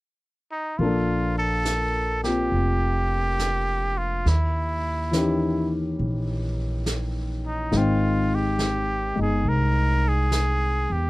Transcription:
0.52 D#4
0.78 A#1 F3 A#3 F4, brush sweep
0.83 D4 A4
1.39 A4
1.65 snare, hi-hat pedal
2.23 A#3 C4 F4 G4, snare
2.52 F1, brush sweep
3.39 snare, hi-hat pedal
3.98 F4
4.26 D#2 E4, brush sweep, snare
5.11 E3 C#4, snare, hi-hat pedal
5.15 D#3 G4
5.99 A#1, brush sweep
6.86 snare, hi-hat pedal
7.47 D#4
7.72 G#1 D#3 G#3 C4, brush sweep, snare
7.77 F4 G5
8.35 G4
8.59 snare, hi-hat pedal
9.16 G1 G#3 D#4
9.22 G#4
9.45 C2 A#4, brush sweep
10.08 G#4
10.32 snare, hi-hat pedal
10.90 E2 G4

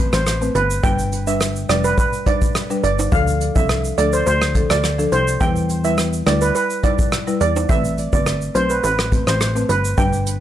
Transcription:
Already playing: A3 C4
0.00 B4
0.13 A1 C5, cross-stick, shaker
0.26 cross-stick, shaker
0.41 A3 C4 B4, shaker
0.55 G1 B4, closed hi-hat, shaker
0.70 shaker
0.83 G1 G3 D4 B4 G5, kick, shaker
0.99 shaker
1.12 closed hi-hat, shaker
1.27 G3 D4 B4 E5, shaker
1.41 cross-stick, shaker
1.56 shaker
1.69 F1 G3 D4 B4 D5, cross-stick, closed hi-hat, shaker
1.84 B4, shaker
1.98 B4, kick, shaker
2.13 shaker
2.26 G3 D4 B4 D5, kick, closed hi-hat, high timbale, shaker
2.42 kick, shaker
2.55 cross-stick, shaker
2.70 G3 D4 B4, shaker
2.84 G1 D5, closed hi-hat, shaker
2.99 high timbale, shaker
3.12 D2 F3 D4 A4 F5, kick, shaker
3.27 shaker
3.41 closed hi-hat, shaker
3.56 C2 F3 D4 A4 E5, kick, shaker
3.69 cross-stick, shaker
3.84 shaker
3.98 D2 F3 D4 A4 D5, closed hi-hat, shaker
4.13 C5, shaker
4.27 D2 C5, shaker
4.42 cross-stick, shaker
4.55 F3 D4 A4, kick, closed hi-hat, shaker
4.70 D2 D5, cross-stick, shaker
4.84 cross-stick, shaker
4.99 F3 D4 A4, shaker
5.12 C2 C5, closed hi-hat, shaker
5.28 shaker
5.40 E2 G3 E4 B4 G5, kick, shaker
5.56 shaker
5.70 closed hi-hat, shaker
5.84 G3 E4 B4 E5, shaker
5.98 cross-stick, shaker
6.13 shaker
6.26 D2 G3 E4 B4 D5, cross-stick, closed hi-hat, shaker
6.41 B4, shaker
6.55 B4, shaker
6.70 shaker
6.83 G3 E4 B4 D5, kick, closed hi-hat, high timbale, shaker
6.99 kick, shaker
7.12 cross-stick, shaker
7.27 G3 E4 B4, shaker
7.41 E2 D5, closed hi-hat, shaker
7.56 high timbale, shaker
7.69 A1 A3 C4 B4 E5, kick, shaker
7.84 shaker
7.98 closed hi-hat, shaker
8.13 G1 A3 C4 B4 D5, kick, shaker
8.26 cross-stick, shaker
8.42 shaker
8.55 B1 A3 C4 B4 C5, closed hi-hat, shaker
8.70 B4, shaker
8.84 A1 B4, shaker
8.99 cross-stick, shaker
9.12 A3 C4 B4, kick, closed hi-hat, shaker
9.27 A1 C5, cross-stick, shaker
9.41 cross-stick, shaker
9.56 A3 C4 B4, shaker
9.69 G1 B4, closed hi-hat, shaker
9.85 shaker
9.98 G1 G3 D4 B4 G5, kick, shaker
10.13 shaker
10.26 closed hi-hat, shaker

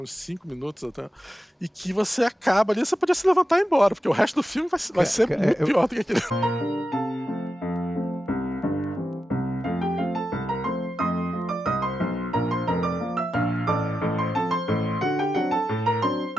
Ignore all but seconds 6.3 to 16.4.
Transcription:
Already playing: A#2 C5 C6
6.42 A#4 A#5
6.60 D3 G3 D4
6.92 C3 A4 F5 A5
7.27 F3 A3 C4
7.62 F2
7.95 F3 A3 C4
8.28 C2 C3
8.63 G1 G2
8.96 E3 G3 C4
9.30 C2 C3
9.64 F2 A3 F4 F5
9.81 G4 G5
9.98 F3 A3 C4 F4 F5
10.15 A4 A5
10.32 C2
10.49 A#4 A#5
10.64 F3 A3 C4 C5 C6
10.99 F2 A3 D#5 C6 D#6
11.33 F3 A3 F4
11.49 D5 D6
11.66 C2 D#5 D#6
11.82 C5 C6
12.00 B1 B2
12.33 A#1 A#2 A#4 A#5
12.51 C5 C6
12.67 F1 F2 A#4 A#5
12.83 D5 D6
13.00 F3 A#3 F4
13.17 E5 E6
13.34 A#1 A#2 F5 F6
13.67 A1 A2 D5 A5 D6
14.01 A1 A2
14.18 C5 C6
14.35 F3 C4 A4 A5
14.51 C5 C6
14.68 A1 A2
15.01 D3 F#4 F#5
15.19 G4 G5
15.35 F#3 C4 D4 F#4 F#5
15.51 A4 A5
15.69 A2
15.86 A#4 A#5
16.02 F#3 C4 D4 C5 C6

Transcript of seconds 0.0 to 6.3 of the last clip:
uns 5 minutos até, e que você acaba ali, você podia se levantar e ir embora, porque o resto do filme vai, vai ser é, muito é, pior do que aquele.